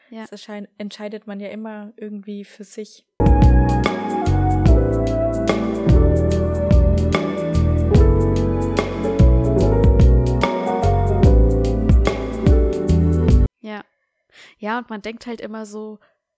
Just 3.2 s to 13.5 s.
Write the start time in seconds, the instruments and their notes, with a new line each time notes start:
Already playing: fingered electric bass G#1, felt piano G#2 F#3 B3 C#4 E4 A#4 C#5, analog synth pad G#3 B3 F#4, soft synth lead G#5
3.26 kick, shaker
3.42 fingered electric bass B1, kick, closed hi-hat
3.69 closed hi-hat, shaker
3.84 cross-stick, closed hi-hat, shaker
4.09 shaker
4.22 soft synth lead F5, shaker
4.26 fingered electric bass F#1, soft synth lead F#5, closed hi-hat
4.50 shaker
4.65 fingered electric bass A1, felt piano A2 G3 C4 D4, analog synth pad G3 A3 C4, soft synth lead E5, kick, closed hi-hat, shaker
4.69 felt piano A#4
4.76 felt piano B4
4.93 shaker
5.07 closed hi-hat
5.33 shaker
5.48 soft synth lead D5, cross-stick, closed hi-hat, shaker
5.75 shaker
5.86 fingered electric bass E1, felt piano E2 G3, analog synth pad E3 A3 D4 F#4, kick, closed hi-hat
5.91 felt piano D4 F#4
5.96 felt piano A4
6.16 shaker
6.31 closed hi-hat, shaker
6.54 shaker
6.71 fingered electric bass E1, kick, closed hi-hat
6.98 closed hi-hat, shaker
7.12 soft synth lead D5, cross-stick, closed hi-hat, shaker
7.38 shaker
7.53 fingered electric bass E1, closed hi-hat, shaker
7.78 shaker
7.91 felt piano B3 G#4, analog synth pad C#4 E4 B4 G#5, kick
7.95 fingered electric bass F#1, analog synth pad F#3, felt piano E4, closed hi-hat, shaker
8.00 felt piano A4
8.21 shaker
8.36 closed hi-hat
8.61 shaker
8.77 cross-stick, closed hi-hat, shaker
9.03 felt piano C#4 A4, shaker
9.19 fingered electric bass B1, felt piano E4 C#5, kick, closed hi-hat
9.44 felt piano G#4 E5, shaker
9.56 felt piano F#3 B3, analog synth pad G#3 B3 F#4, shaker
9.60 fingered electric bass G#1, felt piano C#4, closed hi-hat
9.65 felt piano A4
9.72 felt piano A#4
9.83 kick, shaker
10.00 fingered electric bass B1, kick, closed hi-hat
10.26 closed hi-hat, shaker
10.41 felt piano C#5 A#5, cross-stick, closed hi-hat, shaker
10.67 felt piano A#4 F#5, shaker
10.82 fingered electric bass F#1, felt piano G#4 F5, closed hi-hat, shaker
11.07 felt piano F#4 D#5, shaker
11.21 fingered electric bass A1, felt piano G3 C4 D4, analog synth pad A3 C4 G4, kick, closed hi-hat, shaker
11.25 felt piano B4
11.50 shaker
11.65 closed hi-hat, shaker
11.89 kick, shaker
12.05 cross-stick, closed hi-hat, shaker
12.33 shaker
12.43 analog synth pad E3 D4, felt piano G3 D4, kick, shaker
12.47 fingered electric bass E1, analog synth pad G3 B3 F#4 A4, felt piano F#4, closed hi-hat
12.52 felt piano A4
12.73 closed hi-hat, shaker
12.88 fingered electric bass E2, closed hi-hat, shaker
13.12 shaker
13.28 fingered electric bass F#1, kick, closed hi-hat, shaker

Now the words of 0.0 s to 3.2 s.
Ja. Das entscheidet man ja immer irgendwie für sich.